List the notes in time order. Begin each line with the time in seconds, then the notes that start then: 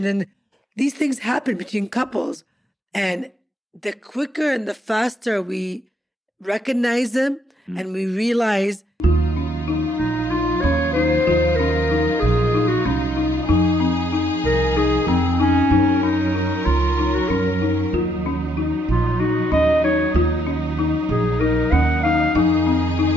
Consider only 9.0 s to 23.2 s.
9.03 D#2 F#3 D#4 F4
9.36 C#4
9.68 D#4
9.98 A#1 D#4
10.30 D#4 F4
10.61 D#2 C#4 C#5
10.93 D#4 C5
11.27 D#2 F4
11.56 C#4 A#4
11.91 D#4
12.20 A#1 G#4
12.55 D#4
12.69 F#4
12.85 C2 C#4 D#4
13.17 D#4
13.48 F2 F3 D#4 G#4
13.80 C4
14.12 D#4
14.44 C2 A#4
14.76 D#4 G#4
15.07 F2 C4
15.40 C#4 D#4
15.71 F#2 F#3 C#4 D#4 A#4
16.03 C#4 D#4
16.35 D#4
16.66 C#2 F4
16.99 D#4
17.14 F#4
17.29 F#2 C#4 A#4
17.62 D#4
17.93 D#2 D#4 F4
18.26 C#4
18.57 D#4
18.88 A#1 F4
19.19 D#4 F#4
19.52 D#2 C#4 D#5
19.84 D#4 C#5
20.14 D#2 F4
20.47 C#4
20.79 D#4
21.09 A#1 G#4
21.40 D#4 A#4
21.72 D#2 C#4 F#5
22.03 D#4 F5
22.34 F2 D#3 D#4 G#4
22.67 C4
22.99 D#4